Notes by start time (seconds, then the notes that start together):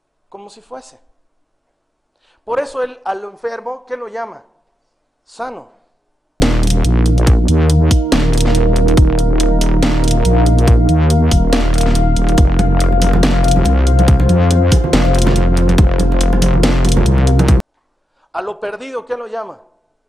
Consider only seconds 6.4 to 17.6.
Already playing: D#1 D#4 A#4 F5
6.42 snare, closed hi-hat
6.63 closed hi-hat
6.67 closed hi-hat
6.70 closed hi-hat
6.85 A#1, closed hi-hat
7.06 closed hi-hat
7.18 closed hi-hat
7.27 kick, closed hi-hat
7.48 D#2, closed hi-hat
7.70 closed hi-hat
7.91 kick, open hi-hat
8.12 D#1, snare, closed hi-hat
8.33 closed hi-hat
8.38 closed hi-hat
8.41 closed hi-hat
8.46 snare
8.55 closed hi-hat
8.76 closed hi-hat
8.88 closed hi-hat
8.97 D#1, kick, closed hi-hat
9.19 closed hi-hat
9.40 closed hi-hat
9.61 open hi-hat
9.83 snare, closed hi-hat
10.04 closed hi-hat
10.08 closed hi-hat
10.11 closed hi-hat
10.25 A#1, closed hi-hat
10.46 closed hi-hat
10.58 closed hi-hat
10.68 kick, closed hi-hat
10.89 D#2, closed hi-hat
11.10 closed hi-hat
11.31 D#1, kick, open hi-hat
11.53 snare, closed hi-hat
11.74 closed hi-hat
11.78 closed hi-hat
11.81 closed hi-hat
11.86 snare
11.95 closed hi-hat
12.16 D#1, closed hi-hat
12.29 closed hi-hat
12.37 F1 F4 C5, kick, closed hi-hat, muted conga
12.59 closed hi-hat, muted conga, high conga
12.80 closed hi-hat
12.92 muted conga
13.02 open hi-hat, high conga
13.13 muted conga, low conga
13.23 snare, closed hi-hat
13.44 closed hi-hat, muted conga
13.48 closed hi-hat
13.51 closed hi-hat
13.56 high conga, low conga
13.65 C2, closed hi-hat, muted conga
13.87 closed hi-hat
13.99 closed hi-hat, muted conga, high conga
14.08 kick, closed hi-hat
14.20 muted conga
14.29 F2, closed hi-hat, high conga
14.51 closed hi-hat, muted conga
14.71 kick, open hi-hat, muted conga, high conga
14.84 low conga
14.93 F1, snare, closed hi-hat
15.05 muted conga
15.15 closed hi-hat
15.19 closed hi-hat
15.22 closed hi-hat
15.26 snare, muted conga, high conga, low conga
15.36 closed hi-hat
15.57 closed hi-hat, muted conga
15.69 closed hi-hat, high conga
15.78 F1 A#4, kick, closed hi-hat, muted conga
15.99 closed hi-hat, high conga
16.12 muted conga
16.21 closed hi-hat
16.33 muted conga
16.42 open hi-hat, high conga
16.54 low conga
16.63 snare, closed hi-hat, muted conga
16.85 closed hi-hat, muted conga
16.89 closed hi-hat
16.92 closed hi-hat
16.97 high conga, low conga
17.06 C2, closed hi-hat
17.18 muted conga
17.27 closed hi-hat
17.39 closed hi-hat, muted conga, high conga
17.48 kick, closed hi-hat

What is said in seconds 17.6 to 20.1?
A lo perdido, ¿qué lo llama?